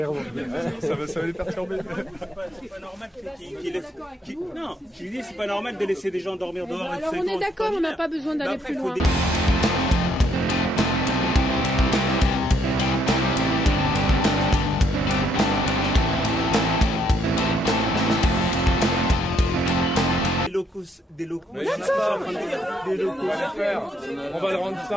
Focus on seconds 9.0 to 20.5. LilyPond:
<<
  \new Staff \with { instrumentName = "Overdriven electric guitar" } { \time 4/4 \key f \lydian \tempo 4 = 104 <f, c f a c' f'>8. <f a c' f'>16 <f, c f a c' f'>8 <f a c' f'>8. r16 <f a c' f'>8 <f, c f a c' f'>16 <f a c' f'>16 <f a c' f'>16 <f a c' f'>16 | <c e g c' g'>8. <g c' g'>16 <c e g c' g'>8 <e g c' g'>8. r16 <e g c' g'>8 <c e g c' g'>16 <g c' g'>16 <e g c' g'>16 <g c' g'>16 | <g, d g c' d' g'>8. <g c' d' g'>16 <g, d g c' d' g'>8 <g c' d' g'>8. r16 <g c' d' g'>8 <g, d g c' d' g'>16 <g c' d' g'>16 <g c' d' g'>16 <g c' d' g'>16 | <a, e c' e' a'>8. <c' e' a'>16 <a, e c' e' a'>8 <e c' e' a'>8. r16 <e c' e' a'>8 <a, e c' e' a'>16 <c' e' a'>16 <e c' e' a'>16 <c' e' a'>16 |
<f c' f' a'>8. <c' f' a'>16 <f c' f' a'>8 <f c' f' a'>8. r16 <f c' f' a'>8 <f c' f' a'>16 <c' f' a'>16 <f c' f' a'>16 <c' f' a'>16 | }
  \new Staff \with { instrumentName = "Overdriven electric guitar" } { \time 4/4 \key f \lydian <f, c f a c'>16 <f a c'>16 <c f a c'>8 <f, c f a c'>16 <f a c'>8. r16 <f a c'>16 <c f a c'>8 <f, c f a c'>16 <f a c'>16 <c f a c'>16 <f a c'>16 | <c g c' e'>16 <g c' e'>16 <c g c' e'>8 <c g c' e'>16 <g c' e'>8. r16 <g c' e'>16 <c g c' e'>8 <c g c' e'>16 <g c' e'>16 <c g c' e'>16 <g c' e'>16 | <g, d g c' d'>16 <g c' d'>16 <d g c' d'>8 <g, d g c' d'>16 <g c' d'>8. r16 <g c' d'>16 <d g c' d'>8 <g, d g c' d'>16 <g c' d'>16 <d g c' d'>16 <g c' d'>16 | <a, e a c' e'>16 <a c' e'>16 <e a c' e'>8 <a, e a c' e'>16 <a c' e'>8. r16 <a c' e'>16 <e a c' e'>8 <a, e a c' e'>16 <a c' e'>16 <e a c' e'>16 <a c' e'>16 |
<f a c' f'>16 <a c' f'>16 <f a c' f'>8 <f a c' f'>16 <a c' f'>8. r16 <a c' f'>16 <f a c' f'>8 <f a c' f'>16 <a c' f'>16 <f a c' f'>16 <a c' f'>16 | }
  \new Staff \with { instrumentName = "Fingered electric bass" } { \clef bass \time 4/4 \key f \lydian f,,8 f,,8 f,,8 f,,8 f,,4 f,,8 b,,8 | c,8 c,8 c,8 c,8 c,4 c,8 a,,8 | g,,8 g,,8 g,,8 g,,8 g,,4 g,,8 g,,8 | a,,8 a,,8 a,,8 a,,8 a,,4 a,,8 a,,8 |
f,,8 f,,8 f,,8 f,,8 f,,4 f,,8 f,,8 | }
  \new DrumStaff \with { instrumentName = "Drums" } \drummode { \time 4/4 <cymc bd>8 cymr16 bd16 <cymr sn>16 sn16 <bd cymr>8 <bd cymr>8 cymr8 <cymr sn>8 cymr8 | <bd cymr>8 cymr16 bd16 <cymr sn>16 sn16 <bd cymr>8 <bd cymr>8 cymr8 <cymr sn>8 cymr8 | <bd cymr>8 cymr16 bd16 <cymr sn>16 sn16 <bd cymr>8 <bd cymr>8 cymr8 <cymr sn>8 cymr16 sn16 | <bd cymr>8 cymr8 <cymr sn>8 <bd cymr>8 <bd cymr>8 cymr8 <cymr sn>8 sn16 sn16 |
<cymc bd>8 cymr16 bd16 <cymr sn>8 <bd cymr>8 <bd cymr>8 cymr8 <cymr sn>8 cymr8 | }
>>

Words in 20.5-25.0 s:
Des locaux. Des locaux. Mais pas. Des locaux. On va les faire. On va le rendre.